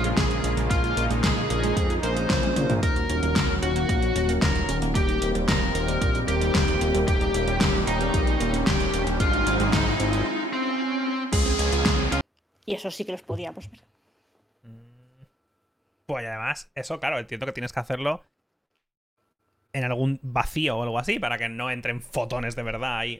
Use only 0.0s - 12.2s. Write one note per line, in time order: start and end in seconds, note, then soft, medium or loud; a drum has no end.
0.00 0.14 A#1 medium
0.00 2.79 C#3 medium
0.00 2.79 F3 medium
0.00 2.79 G#3 medium
0.00 2.79 A#3 medium
0.00 0.67 F4 medium
0.04 0.14 G#3 loud
0.04 closed hi-hat soft
0.17 0.41 A#1 loud
0.17 0.30 G#3 loud
0.17 0.51 G#4 medium
0.17 kick loud
0.17 snare loud
0.17 closed hi-hat medium
0.31 0.41 F4 medium
0.31 closed hi-hat soft
0.44 0.56 A#1 loud
0.44 0.57 A#3 medium
0.44 closed hi-hat medium
0.57 0.69 A#1 loud
0.57 0.68 G#3 loud
0.57 closed hi-hat medium
0.70 0.94 A#1 loud
0.70 0.83 G#3 medium
0.70 2.81 D#4 medium
0.70 1.04 F4 medium
0.70 kick loud
0.70 closed hi-hat medium
0.84 0.94 F4 medium
0.84 closed hi-hat soft
0.97 1.09 A#1 medium
0.97 1.10 A#3 medium
0.97 closed hi-hat medium
1.10 1.22 A#1 medium
1.10 1.21 G#3 loud
1.10 closed hi-hat medium
1.23 1.47 A#1 medium
1.23 1.36 G#3 loud
1.23 1.93 G#4 medium
1.23 kick loud
1.23 snare loud
1.23 closed hi-hat medium
1.37 1.47 F4 medium
1.50 1.73 A#1 medium
1.50 1.63 A#3 medium
1.50 closed hi-hat medium
1.63 1.74 G#3 loud
1.63 closed hi-hat medium
1.77 2.00 F2 medium
1.77 1.89 G#3 loud
1.77 kick loud
1.77 closed hi-hat medium
1.90 2.00 F4 medium
1.90 closed hi-hat soft
2.03 2.26 A#1 medium
2.03 2.14 A#3 loud
2.03 2.72 C5 medium
2.03 closed hi-hat medium
2.16 2.27 G#3 medium
2.16 closed hi-hat medium
2.30 2.53 A#1 medium
2.30 2.40 C#4 loud
2.30 kick loud
2.30 snare loud
2.30 closed hi-hat medium
2.43 2.53 C#4 loud
2.43 closed hi-hat soft
2.43 high tom medium
2.56 2.68 A#1 medium
2.56 2.67 C#4 medium
2.56 closed hi-hat medium
2.56 mid tom medium
2.69 2.81 A#1 loud
2.69 2.80 A#3 loud
2.69 closed hi-hat medium
2.69 mid tom medium
2.83 3.06 D#1 loud
2.83 10.22 D#3 medium
2.83 4.93 F#3 medium
2.83 2.95 A#3 loud
2.83 9.16 A#3 medium
2.83 4.93 C#4 medium
2.83 4.93 F#4 medium
2.83 3.52 A#4 medium
2.83 kick loud
2.83 closed hi-hat medium
2.83 riser medium
2.96 3.06 F#4 medium
2.96 closed hi-hat soft
3.09 3.21 D#1 medium
3.09 3.22 C#4 medium
3.09 closed hi-hat medium
3.23 3.34 D#1 medium
3.23 3.33 A#3 loud
3.23 closed hi-hat medium
3.36 3.49 A#3 loud
3.36 kick loud
3.36 snare loud
3.36 closed hi-hat medium
3.49 3.60 F#4 medium
3.63 3.86 D#1 medium
3.63 3.75 C#4 medium
3.63 4.32 F#4 medium
3.63 closed hi-hat medium
3.76 3.86 A#3 loud
3.76 closed hi-hat medium
3.89 4.12 A#1 medium
3.89 4.02 A#3 loud
3.89 kick loud
3.89 closed hi-hat medium
4.02 4.13 F#4 medium
4.02 closed hi-hat soft
4.16 4.39 D#1 medium
4.16 4.28 C#4 medium
4.16 closed hi-hat medium
4.29 4.39 A#3 loud
4.29 closed hi-hat medium
4.42 4.65 D#1 loud
4.42 4.55 A#3 loud
4.42 4.76 A#4 medium
4.42 kick loud
4.42 snare loud
4.42 closed hi-hat medium
4.55 4.66 F#4 medium
4.55 closed hi-hat soft
4.69 4.80 D#1 medium
4.69 4.81 C#4 medium
4.69 closed hi-hat medium
4.82 4.94 D#1 loud
4.82 4.92 A#3 loud
4.82 closed hi-hat medium
4.95 5.19 D#1 loud
4.95 5.08 G3 loud
4.95 7.06 G3 medium
4.95 7.06 C4 medium
4.95 9.16 G4 medium
4.95 5.29 G4 medium
4.95 kick loud
4.95 closed hi-hat medium
5.09 5.19 D#4 medium
5.09 closed hi-hat soft
5.22 5.33 D#1 medium
5.22 5.34 A#3 medium
5.22 closed hi-hat medium
5.35 5.47 D#1 loud
5.35 5.45 G3 loud
5.35 closed hi-hat medium
5.48 5.61 G3 loud
5.48 6.17 A#4 medium
5.48 kick loud
5.48 snare loud
5.48 closed hi-hat medium
5.62 5.72 D#4 medium
5.75 5.98 D#1 medium
5.75 5.88 A#3 medium
5.75 closed hi-hat medium
5.88 5.99 G3 loud
5.88 closed hi-hat medium
6.02 6.25 A#1 medium
6.02 6.14 G3 loud
6.02 kick loud
6.02 closed hi-hat medium
6.15 6.25 D#4 medium
6.15 closed hi-hat soft
6.28 6.51 D#1 medium
6.28 6.41 A#3 medium
6.28 6.97 G4 medium
6.28 closed hi-hat medium
6.41 6.52 G3 loud
6.41 closed hi-hat medium
6.55 6.78 D#1 loud
6.55 6.67 G3 loud
6.55 kick loud
6.55 snare loud
6.55 closed hi-hat medium
6.68 6.78 D#4 medium
6.68 closed hi-hat soft
6.81 6.93 D#1 loud
6.81 6.94 A#3 medium
6.81 closed hi-hat medium
6.94 7.06 D#1 loud
6.94 7.05 G3 loud
6.94 closed hi-hat medium
7.08 7.31 D#1 loud
7.08 9.18 G3 medium
7.08 7.20 G3 loud
7.08 9.18 C#4 medium
7.08 7.77 G4 loud
7.08 kick loud
7.08 closed hi-hat medium
7.21 7.31 D#4 medium
7.21 closed hi-hat soft
7.34 7.46 D#1 medium
7.34 7.47 A#3 medium
7.34 closed hi-hat medium
7.48 7.59 D#1 medium
7.48 7.58 G3 loud
7.48 closed hi-hat medium
7.61 7.84 D#1 loud
7.61 7.74 G3 loud
7.61 kick loud
7.61 snare loud
7.61 closed hi-hat medium
7.74 7.84 D#4 medium
7.87 8.11 D#1 medium
7.87 8.00 A#3 medium
7.87 8.56 D#4 loud
7.87 closed hi-hat medium
8.01 8.11 G3 loud
8.01 closed hi-hat medium
8.14 8.37 A#1 medium
8.14 8.27 G3 loud
8.14 kick loud
8.14 closed hi-hat medium
8.27 8.37 D#4 medium
8.27 closed hi-hat soft
8.40 8.64 D#1 medium
8.40 8.53 A#3 medium
8.40 closed hi-hat medium
8.54 8.64 G3 loud
8.54 closed hi-hat medium
8.67 8.90 D#1 loud
8.67 8.80 G3 loud
8.67 9.00 G4 medium
8.67 kick loud
8.67 snare loud
8.67 closed hi-hat medium
8.80 8.90 D#4 medium
8.80 closed hi-hat soft
8.93 9.05 D#1 medium
8.93 9.06 A#3 medium
8.93 closed hi-hat medium
9.07 9.18 D#1 loud
9.07 9.17 G3 loud
9.07 closed hi-hat medium
9.20 9.43 G#1 loud
9.20 10.25 F#3 medium
9.20 9.33 G#3 loud
9.20 10.25 G#3 medium
9.20 10.25 C4 medium
9.20 9.53 F4 medium
9.20 10.25 G#4 medium
9.20 kick loud
9.20 closed hi-hat medium
9.33 9.44 F#4 medium
9.33 closed hi-hat soft
9.47 9.58 G#1 medium
9.47 9.59 C4 medium
9.47 closed hi-hat medium
9.60 9.72 G#1 loud
9.60 9.70 G#3 loud
9.60 closed hi-hat medium
9.73 9.96 G#1 loud
9.73 9.86 G#3 loud
9.73 10.42 D#4 medium
9.73 kick loud
9.73 snare loud
9.73 closed hi-hat medium
9.86 9.97 F#4 medium
10.00 10.23 G#1 medium
10.00 10.12 C4 medium
10.00 closed hi-hat medium
10.13 10.23 G#3 loud
10.13 closed hi-hat medium
10.26 swell medium
10.53 11.22 C4 loud
11.32 11.56 C#2 loud
11.32 12.21 C#3 medium
11.32 12.21 F3 medium
11.32 11.39 G#3 loud
11.32 12.21 G#3 medium
11.32 12.21 C4 medium
11.32 12.21 F4 medium
11.32 12.02 G#4 loud
11.32 kick loud
11.32 closed hi-hat medium
11.32 crash loud
11.32 downlifter medium
11.46 11.52 C4 loud
11.46 closed hi-hat soft
11.59 11.71 C#2 medium
11.59 11.65 C#4 medium
11.59 closed hi-hat medium
11.72 11.84 C#2 loud
11.72 11.85 F4 medium
11.72 closed hi-hat medium
11.85 11.92 G#3 loud
11.85 kick loud
11.85 snare loud
11.85 closed hi-hat medium
11.99 12.05 C4 loud
12.12 12.21 C#2 medium
12.12 12.18 C#4 medium
12.12 12.21 F4 loud
12.12 closed hi-hat medium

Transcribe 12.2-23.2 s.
Y eso sí que los podíamos ver. Pues además, eso, claro, entiendo que tienes que hacerlo en algún vacío o algo así para que no entren fotones de verdad ahí.